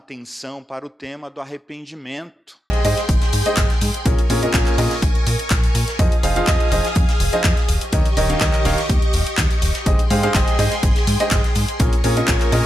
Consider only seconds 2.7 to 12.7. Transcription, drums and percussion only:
2.73 closed hi-hat soft
2.85 closed hi-hat medium
2.85 open hi-hat loud
2.97 snare soft
2.97 closed hi-hat soft
3.09 kick loud
3.09 closed hi-hat medium
3.22 snare medium
3.22 closed hi-hat soft
3.33 closed hi-hat medium
3.33 open hi-hat loud
3.46 closed hi-hat medium
3.57 kick loud
3.57 snare loud
3.57 clap loud
3.57 closed hi-hat medium
3.70 snare medium
3.70 closed hi-hat soft
3.81 closed hi-hat medium
3.81 open hi-hat loud
3.94 closed hi-hat soft
4.05 kick loud
4.05 closed hi-hat medium
4.19 closed hi-hat soft
4.30 closed hi-hat medium
4.30 open hi-hat loud
4.43 closed hi-hat soft
4.54 kick loud
4.54 snare loud
4.54 clap loud
4.54 closed hi-hat medium
4.67 clap soft
4.67 closed hi-hat soft
4.78 open hi-hat medium
4.78 open hi-hat loud
4.91 snare soft
4.91 closed hi-hat soft
5.02 kick loud
5.02 closed hi-hat medium
5.15 closed hi-hat soft
5.27 closed hi-hat medium
5.27 open hi-hat loud
5.39 closed hi-hat soft
5.50 kick loud
5.50 snare loud
5.50 clap loud
5.50 closed hi-hat medium
5.64 closed hi-hat soft
5.75 closed hi-hat medium
5.75 open hi-hat loud
5.88 snare soft
5.88 closed hi-hat soft
5.99 kick loud
5.99 closed hi-hat medium
6.12 closed hi-hat soft
6.23 closed hi-hat medium
6.23 open hi-hat loud
6.36 closed hi-hat soft
6.47 kick loud
6.47 snare loud
6.47 clap loud
6.47 closed hi-hat medium
6.60 closed hi-hat soft
6.72 closed hi-hat medium
6.72 open hi-hat loud
6.85 snare soft
6.85 closed hi-hat soft
6.95 kick loud
6.95 closed hi-hat medium
7.09 snare medium
7.09 closed hi-hat soft
7.20 closed hi-hat medium
7.20 open hi-hat loud
7.33 closed hi-hat soft
7.44 kick loud
7.44 snare loud
7.44 clap loud
7.44 closed hi-hat medium
7.57 snare medium
7.57 closed hi-hat soft
7.69 closed hi-hat medium
7.69 open hi-hat loud
7.81 closed hi-hat medium
7.92 kick loud
7.92 closed hi-hat medium
8.06 closed hi-hat soft
8.17 closed hi-hat medium
8.17 open hi-hat loud
8.30 closed hi-hat medium
8.41 kick loud
8.41 snare loud
8.41 clap loud
8.41 closed hi-hat medium
8.54 clap soft
8.54 closed hi-hat soft
8.65 open hi-hat medium
8.65 open hi-hat loud
8.78 snare soft
8.78 closed hi-hat soft
8.89 kick loud
8.89 closed hi-hat medium
9.02 closed hi-hat soft
9.13 closed hi-hat medium
9.13 open hi-hat loud
9.27 closed hi-hat medium
9.38 kick medium
9.38 snare loud
9.38 clap loud
9.38 closed hi-hat medium
9.51 closed hi-hat soft
9.62 closed hi-hat medium
9.62 open hi-hat loud
9.74 snare soft
9.74 closed hi-hat medium
9.86 kick loud
9.86 closed hi-hat medium
9.99 closed hi-hat soft
10.10 closed hi-hat medium
10.10 open hi-hat loud
10.23 closed hi-hat medium
10.34 kick loud
10.34 snare loud
10.34 clap loud
10.34 closed hi-hat medium
10.48 closed hi-hat soft
10.59 closed hi-hat medium
10.59 open hi-hat medium
10.72 snare soft
10.72 closed hi-hat soft
10.83 kick loud
10.83 closed hi-hat medium
10.96 snare medium
10.96 closed hi-hat soft
11.07 closed hi-hat medium
11.07 open hi-hat loud
11.20 closed hi-hat medium
11.31 kick medium
11.31 snare loud
11.31 clap loud
11.31 closed hi-hat medium
11.44 snare medium
11.44 closed hi-hat soft
11.55 closed hi-hat medium
11.55 open hi-hat loud
11.68 closed hi-hat medium
11.80 kick loud
11.80 closed hi-hat medium
11.93 closed hi-hat soft
12.04 closed hi-hat medium
12.04 open hi-hat medium
12.17 closed hi-hat medium
12.28 kick loud
12.28 snare loud
12.28 clap loud
12.28 closed hi-hat medium
12.41 clap soft
12.41 closed hi-hat soft
12.52 open hi-hat loud
12.52 open hi-hat medium

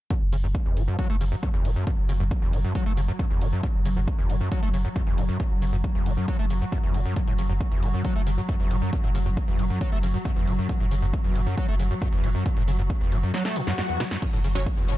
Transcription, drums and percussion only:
0.11 kick loud
0.33 open hi-hat loud
0.55 kick loud
0.77 open hi-hat medium
0.99 kick loud
1.21 open hi-hat loud
1.43 kick loud
1.65 open hi-hat medium
1.87 kick loud
2.09 open hi-hat loud
2.31 kick loud
2.53 open hi-hat medium
2.75 kick loud
2.97 open hi-hat loud
3.19 kick loud
3.41 open hi-hat medium
3.63 kick loud
3.85 open hi-hat loud
4.08 kick loud
4.30 open hi-hat medium
4.52 kick loud
4.74 open hi-hat loud
4.96 kick loud
5.18 open hi-hat medium
5.40 kick loud
5.62 open hi-hat loud
5.84 kick loud
6.06 open hi-hat medium
6.28 kick loud
6.50 open hi-hat loud
6.72 kick loud
6.94 open hi-hat medium
7.16 kick loud
7.38 open hi-hat loud
7.61 kick loud
7.83 open hi-hat medium
8.05 kick loud
8.27 open hi-hat loud
8.49 kick loud
8.71 open hi-hat medium
8.93 kick loud
9.15 open hi-hat loud
9.37 kick loud
9.59 open hi-hat medium
9.81 kick loud
10.03 open hi-hat loud
10.25 kick loud
10.47 open hi-hat medium
10.69 kick loud
10.91 open hi-hat loud
11.13 kick loud
11.36 open hi-hat medium
11.58 kick loud
11.80 open hi-hat medium
12.02 kick loud
12.24 open hi-hat medium
12.46 kick loud
12.68 open hi-hat loud
12.90 kick loud
13.12 open hi-hat medium
13.34 snare medium
13.45 snare medium
13.56 open hi-hat loud
13.67 snare medium
13.78 snare medium
14.00 snare medium
14.00 open hi-hat medium
14.11 snare medium
14.22 kick loud
14.22 closed hi-hat medium
14.22 crash medium
14.44 open hi-hat loud
14.55 closed hi-hat medium
14.66 kick loud
14.66 closed hi-hat medium
14.88 open hi-hat medium

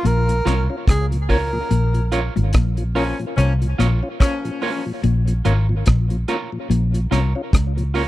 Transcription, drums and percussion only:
0.05 closed hi-hat medium
0.29 closed hi-hat medium
0.47 cross-stick medium
0.47 closed hi-hat medium
0.88 kick loud
0.88 cross-stick loud
0.88 closed hi-hat loud
1.12 closed hi-hat medium
1.29 kick medium
1.29 open hi-hat medium
1.71 closed hi-hat medium
1.94 closed hi-hat medium
2.12 closed hi-hat medium
2.36 closed hi-hat soft
2.53 kick loud
2.53 cross-stick loud
2.53 closed hi-hat medium
2.77 closed hi-hat medium
2.96 open hi-hat medium
3.19 closed hi-hat soft
3.38 closed hi-hat medium
3.62 closed hi-hat soft
3.80 cross-stick medium
3.80 closed hi-hat medium
4.20 kick loud
4.20 cross-stick loud
4.20 closed hi-hat loud
4.45 closed hi-hat medium
4.62 open hi-hat medium
5.04 closed hi-hat medium
5.27 closed hi-hat medium
5.45 closed hi-hat medium
5.86 kick loud
5.86 cross-stick loud
5.86 closed hi-hat medium
6.10 closed hi-hat medium
6.28 closed hi-hat medium
6.71 closed hi-hat medium
6.94 closed hi-hat medium
7.12 cross-stick medium
7.12 closed hi-hat medium
7.53 kick loud
7.53 cross-stick loud
7.53 closed hi-hat loud
7.78 closed hi-hat medium
7.95 open hi-hat medium

